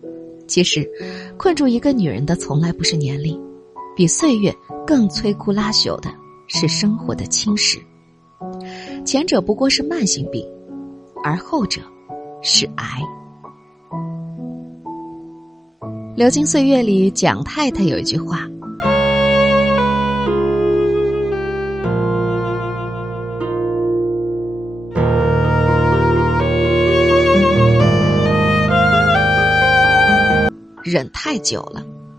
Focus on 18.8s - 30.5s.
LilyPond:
<<
  \new Staff \with { instrumentName = "Viola" } { \time 6/8 \key ees \mixolydian \tempo 4. = 42 des''4 ces''8 aes'4 g'8 | f'4. r4. | bes'4. des''4. | d''8 ees''8 f''8 g''4. | }
  \new Staff \with { instrumentName = "Harp" } { \time 6/8 \key ees \mixolydian des,4. <ees' f'>4. | bes,,4. <ees' f'>4. | <ees,, ees,>16 bes,16 ees'16 f'16 g'16 f'16 g'16 f'16 g'16 ees'16 g16 bes,16 | aes,,16 ees,16 d'16 ees'16 c''16 aes'16 d''16 aes'16 c''16 d'16 aes16 ees,16 | }
>>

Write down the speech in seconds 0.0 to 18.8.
其实，困住一个女人的从来不是年龄，比岁月更摧枯拉朽的是生活的侵蚀。前者不过是慢性病，而后者是癌。流金岁月里，蒋太太有一句话